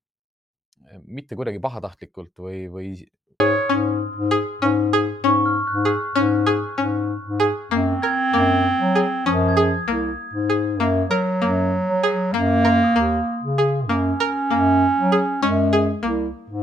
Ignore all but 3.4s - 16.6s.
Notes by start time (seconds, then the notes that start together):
Already playing: G#2 C#5 C6 D#6
3.40 G#4
3.69 G#2 C#4
4.16 G#2
4.31 G#4
4.62 G#2 C#4
4.93 G#4
5.24 G#2 C#4 C#6
5.46 F6
5.67 G#2 F#6
5.85 G#4
6.15 G#2 C#4
6.46 G#4
6.77 G#2 C#4
7.25 G#2
7.40 G#4
7.71 F#2 A#3 C4
8.02 A#4 G#6
8.33 F#2 A#3
8.80 F#3
8.95 G#4
9.26 F#2 F3 C#4 D#6
9.48 G#6
9.57 G#4
9.87 C2 A#3
10.34 G#2
10.50 G#4
10.80 F#2 A#3
11.10 F#3 A#4
11.42 F#2 A#3
11.87 F#3
12.03 G#4
12.33 F#2 A#3
12.65 A#4 C6
12.84 D#6
12.95 D#2 A#3
13.43 C#3
13.58 G#4
13.87 F#2 A#3 C#4
14.20 A#4
14.51 F#2 A#3
14.98 F#3
15.12 G#4
15.42 F#2 G#3 C#4
15.73 G#4
16.03 C2 A#3
16.50 G#2